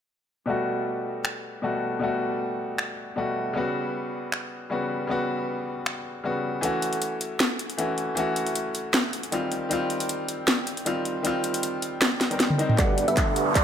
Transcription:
0.46 B2 G3 A3 F#4
1.25 finger snap
1.62 B2 G3 A3 F#4
1.99 B2 G3 A3
2.03 F#4
2.78 finger snap
3.16 B2 G3 A3 F#4
3.53 C#3 G3 B3
3.57 F#4
4.32 finger snap
4.70 C#3 G3 B3 F#4
5.07 C#3 G3 B3
5.11 F#4
5.86 finger snap
6.24 C#3 G3 B3 F#4
6.61 E3 A3 C#4 F#4, closed hi-hat
6.82 closed hi-hat
6.93 closed hi-hat
7.02 closed hi-hat
7.21 closed hi-hat
7.40 finger snap, snare, closed hi-hat
7.59 closed hi-hat
7.70 closed hi-hat
7.78 E3 A3 C#4 F#4, closed hi-hat
7.98 closed hi-hat
8.15 E3 A3 C#4, closed hi-hat
8.19 F#4
8.36 closed hi-hat
8.47 closed hi-hat
8.55 closed hi-hat
8.75 closed hi-hat
8.94 finger snap, snare, closed hi-hat
9.13 closed hi-hat
9.23 closed hi-hat
9.31 D#3 G3 C4 F4, closed hi-hat
9.52 closed hi-hat
9.69 D#3 G3 C4 F4, closed hi-hat
9.90 closed hi-hat
10.00 closed hi-hat
10.09 closed hi-hat
10.28 closed hi-hat
10.48 finger snap, snare, closed hi-hat
10.67 closed hi-hat
10.77 closed hi-hat
10.85 D#3 G3 C4 F4, closed hi-hat
11.05 closed hi-hat
11.23 D#3 G3 C4 F4, closed hi-hat
11.44 closed hi-hat
11.54 closed hi-hat
11.63 closed hi-hat
11.82 closed hi-hat
12.02 finger snap, snare, closed hi-hat
12.21 snare, closed hi-hat
12.30 D#3 G3 C4 A#4, closed hi-hat
12.40 snare, closed hi-hat
12.50 mid tom
12.58 D#3 G3 C4 D#4, closed hi-hat
12.70 mid tom
12.76 G1 B2 G3 A3 D4 G4 A4 B4 D5 F#5, kick, clap, closed hi-hat, riser
12.98 closed hi-hat
13.08 G1 D4 G4 A4 B4 E5 F#5, closed hi-hat
13.17 kick, clap, closed hi-hat
13.36 closed hi-hat
13.55 D5, kick, clap, closed hi-hat

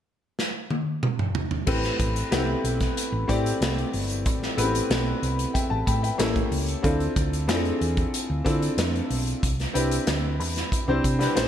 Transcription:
0.39 snare
0.70 high tom
1.03 mid tom
1.19 mid tom
1.35 floor tom
1.51 floor tom
1.67 A1 A3 C4 E4 G4 B4, kick, crash
1.84 snare, closed hi-hat
1.99 A1, kick, closed hi-hat
2.16 closed hi-hat
2.31 C2 A3 B3 E4 G4 B4, snare, closed hi-hat
2.38 C4
2.64 B1, closed hi-hat
2.80 kick, snare, closed hi-hat
2.97 closed hi-hat
3.12 A1
3.28 A2 A3 C4 E4 G4 D5, kick, closed hi-hat
3.46 closed hi-hat
3.61 C2, snare, closed hi-hat
3.78 closed hi-hat
3.93 G1, open hi-hat
4.10 closed hi-hat
4.26 A1, kick, closed hi-hat
4.43 snare
4.56 A1 A3 B3 E4 G4 B4, closed hi-hat
4.63 C4
4.75 closed hi-hat
4.90 B1, snare, closed hi-hat
5.22 C2, closed hi-hat
5.39 closed hi-hat
5.53 E5 G5, kick, closed hi-hat
5.70 A1 A5
5.86 A2 G5 B5, kick, closed hi-hat
6.02 E5 G5, closed hi-hat
6.18 A1 A#3 C#4 E4 G4 A4, snare, closed hi-hat
6.36 kick, closed hi-hat
6.51 C#2, open hi-hat
6.68 closed hi-hat
6.82 D2 C4 D4 E4 F4 A4, kick, closed hi-hat
7.00 closed hi-hat
7.16 D2, kick, closed hi-hat
7.33 closed hi-hat
7.48 F2 C4 D4 E4 F4 G#4, snare, closed hi-hat
7.55 A4
7.65 closed hi-hat
7.81 E2, closed hi-hat
7.97 kick, closed hi-hat
8.14 closed hi-hat
8.30 D2
8.44 D3 C4 D4 E4 F4 A4, kick, closed hi-hat
8.62 closed hi-hat
8.77 F2, snare, closed hi-hat
8.95 closed hi-hat
9.10 B1, open hi-hat
9.27 closed hi-hat
9.43 C2, kick, closed hi-hat
9.60 snare, closed hi-hat
9.73 C2 C4 D4 E4 G4 B4, closed hi-hat
9.91 closed hi-hat
10.07 D2, snare, closed hi-hat
10.40 E2, open hi-hat
10.56 snare, closed hi-hat
10.72 kick, closed hi-hat
10.88 C2 C4 D4 E4 G4 C5
11.04 C3, kick, closed hi-hat
11.19 C4 D4 E4 G4 B4, snare, closed hi-hat
11.35 A#1 A#3 C#4 F4 G#4 C5, snare, closed hi-hat

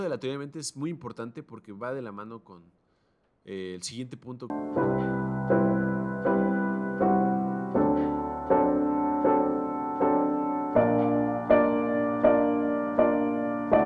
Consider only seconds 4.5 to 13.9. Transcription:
Already playing: D2 D3 A3 D4 F#4 C5
4.76 C2 C3 G3 C4 E4 B4
5.50 G3 C4 E4 B4
6.25 G3 C4 E4 B4
7.00 G3 C4 E4 F#4
7.74 D2 D3 F#3 C4 D4 A4
8.50 F#3 C4 D4 A4
9.24 F#3 C4 D4 A4
10.00 F#3 C4 D4 A4
10.75 A#1 A#2 A#3 D4 F4 D5
11.49 A#3 D4 F4 D5
12.23 A#3 D4 F4 D5
12.98 A#3 D4 F4 D5
13.71 D2 D3 A3 E4 F#4 D5

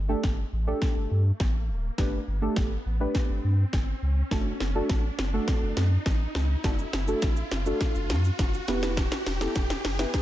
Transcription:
Already playing: G1, riser
0.08 A3 D4 G4 A4
0.23 G1, kick, snare
0.52 A1
0.67 A3 D4 G4 A4
0.82 kick, snare
0.96 G1
1.11 G2
1.40 A1, kick, snare
1.69 D1
1.98 G1 A3 D4 G4 B4, kick, snare
2.27 G1
2.42 A3 D4 G4 A4
2.56 G1, kick, snare
2.86 A1
3.00 A3 D4 G4 B4
3.15 kick, snare
3.29 G1
3.44 G2
3.73 G1, kick, snare
4.02 C#2
4.31 F#1 A3 D4 F#4 A4, kick, snare
4.60 F#1, snare
4.75 A3 D4 F#4 A4
4.89 A1, kick, snare
5.19 F#1, snare
5.33 A3 D4 F#4 A4
5.48 kick, snare
5.62 F#1
5.77 F#2, snare
6.06 A1, kick, snare
6.35 C#2, snare
6.64 F#1 A3 D4 F#4 A4, kick, snare, closed hi-hat, shaker
6.79 shaker
6.93 F#1, snare, closed hi-hat, shaker
7.08 A3 D4 F#4 A4, shaker
7.22 A1, kick, snare, closed hi-hat, shaker
7.37 shaker
7.51 F#1, snare, closed hi-hat, shaker
7.66 A3 D4 F#4 A4, shaker
7.81 kick, snare, closed hi-hat, shaker
7.95 F#1, shaker
8.10 F#2, snare, closed hi-hat, shaker
8.25 shaker
8.39 F#1, kick, snare, closed hi-hat, shaker
8.54 shaker
8.68 E1 B3 E4 G4 B4, snare, closed hi-hat, shaker
8.82 snare, shaker
8.97 kick, snare, closed hi-hat, shaker
9.12 snare, shaker
9.26 E1, snare, open hi-hat, shaker
9.41 B3 E4 G4 A4, snare, shaker
9.55 E1, kick, snare, closed hi-hat, shaker
9.70 snare, shaker
9.85 F#1, snare, open hi-hat, shaker
9.99 B3 E4 G4 B4, snare, shaker
10.14 kick, snare, closed hi-hat, shaker

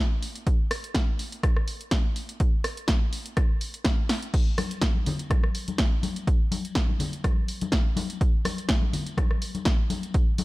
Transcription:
0.22 open hi-hat
0.36 closed hi-hat
0.47 kick, closed hi-hat
0.71 cross-stick, open hi-hat
0.84 closed hi-hat
0.95 kick, snare, closed hi-hat
1.19 open hi-hat
1.32 closed hi-hat
1.43 kick, cross-stick, closed hi-hat
1.56 cross-stick
1.68 open hi-hat
1.81 closed hi-hat
1.91 kick, snare, closed hi-hat
2.16 open hi-hat
2.29 closed hi-hat
2.40 kick, closed hi-hat
2.64 cross-stick, open hi-hat
2.77 closed hi-hat
2.88 kick, snare, closed hi-hat
3.13 open hi-hat
3.26 closed hi-hat
3.37 kick, cross-stick, closed hi-hat
3.61 open hi-hat
3.74 closed hi-hat
3.85 kick, snare, closed hi-hat
4.09 snare, open hi-hat
4.22 closed hi-hat
4.34 kick, closed hi-hat, crash, tambourine
4.58 cross-stick, open hi-hat, tambourine, high conga
4.70 closed hi-hat, tambourine
4.82 kick, snare, closed hi-hat, tambourine
4.95 high conga
5.06 open hi-hat, tambourine, low conga
5.19 closed hi-hat, tambourine
5.30 kick, cross-stick, closed hi-hat, tambourine, high conga
5.44 cross-stick
5.55 open hi-hat, tambourine
5.68 closed hi-hat, tambourine, high conga
5.78 kick, snare, closed hi-hat, tambourine
6.03 open hi-hat, tambourine, high conga
6.16 closed hi-hat, tambourine
6.27 kick, closed hi-hat
6.52 open hi-hat, tambourine, high conga
6.65 closed hi-hat, tambourine
6.75 kick, snare, closed hi-hat
6.89 high conga
6.99 open hi-hat, tambourine, low conga
7.12 closed hi-hat, tambourine
7.24 kick, cross-stick, closed hi-hat, tambourine, high conga
7.48 open hi-hat, tambourine
7.61 closed hi-hat, tambourine, high conga
7.72 kick, snare, closed hi-hat
7.96 open hi-hat, tambourine, high conga
8.10 closed hi-hat, tambourine
8.21 kick, closed hi-hat
8.45 cross-stick, open hi-hat, tambourine, high conga
8.58 closed hi-hat, tambourine
8.69 kick, snare, closed hi-hat
8.82 high conga
8.93 open hi-hat, tambourine, low conga
9.06 closed hi-hat, tambourine
9.17 kick, cross-stick, closed hi-hat, tambourine, high conga
9.31 cross-stick
9.42 open hi-hat, tambourine
9.55 closed hi-hat, tambourine, high conga
9.65 kick, snare, closed hi-hat, tambourine
9.90 open hi-hat, tambourine, high conga
10.03 closed hi-hat, tambourine
10.14 kick, closed hi-hat, tambourine
10.38 open hi-hat, tambourine, high conga

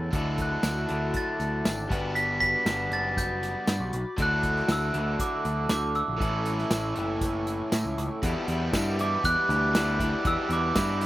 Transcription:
Already playing: E2 A2 E3 A3 C#4 E4 A4
0.11 D2 D3 F#3 A3 D4 F#4 A4 E5 A5 D6, kick, closed hi-hat
0.15 D4 E4
0.38 kick, closed hi-hat
0.42 F#6
0.63 D2, snare, closed hi-hat, tambourine
0.87 D2 D3 F#3 A3 D4 E4, closed hi-hat
1.14 A6, kick, closed hi-hat
1.40 D2, closed hi-hat
1.65 G#1, snare, closed hi-hat, tambourine
1.88 G1 G3 B3 D4 F#4 B5, kick, closed hi-hat
1.92 B4
2.15 B6, closed hi-hat
2.40 B6, kick, closed hi-hat
2.65 G1 G3 B3 D4 F#4, snare, closed hi-hat, tambourine
2.90 F#1 A6, closed hi-hat
3.17 G6, kick, closed hi-hat
3.43 snare, closed hi-hat
3.67 G2, snare, closed hi-hat, tambourine
3.80 B1
3.93 B1, closed hi-hat
4.17 D2 D3 F#3 A3 D4 E4 F#4 A4 E6, kick, closed hi-hat
4.22 F#6
4.43 kick, closed hi-hat
4.56 snare
4.68 D2 E6, snare, closed hi-hat, tambourine
4.92 D2 D3 F#3 A3 D4 E4, closed hi-hat
5.19 D6, kick, closed hi-hat
5.45 D2, closed hi-hat
5.69 D2 D6, snare, closed hi-hat, tambourine
5.95 E6, closed hi-hat
6.08 A#1
6.17 A2 E3 A3 C#4 E4 E5 C#6, kick
6.21 A1 E4 A4, closed hi-hat
6.45 closed hi-hat
6.58 snare
6.71 A1, snare, closed hi-hat, tambourine
6.94 F#1 A2 E3 A3 C#4 E4, closed hi-hat
7.21 kick, closed hi-hat
7.47 closed hi-hat
7.72 A2, snare, closed hi-hat, tambourine
7.85 C#2
7.98 C#2, closed hi-hat
8.21 E2 B2 E3 G3 B3 D4 G4 E5 B5 D6, kick, closed hi-hat
8.25 E4
8.47 E2 E3 G3 B3 D4 E4 G4, closed hi-hat
8.71 E2 G2 B2 E3 G3 B3 G4, kick, snare, closed hi-hat, tambourine
8.75 D4 E4
8.98 E2 B2 E3 G3 B3 D4 E4 G4 D6, closed hi-hat
9.23 E2 E3 G3 B3 G4 F#6, kick, closed hi-hat
9.49 D2 E2 B2 E3 G3 B3 G4, closed hi-hat
9.73 E3 G3 D4 E4, snare, closed hi-hat, tambourine
9.77 B3 G4
9.99 E3 G3 B3 D4 E4 G4, kick, closed hi-hat
10.23 E2 B2 E3 G3 B3 D4 E4 G4 E6, kick, closed hi-hat
10.49 E2 E3 G3 B3 D4 E4 G4, closed hi-hat
10.53 D6
10.74 E2 G2 B2 E3 G3 B3 D4 G4, kick, snare, closed hi-hat, tambourine
10.78 E4
11.00 G3 B3 D4 E4 G4, closed hi-hat

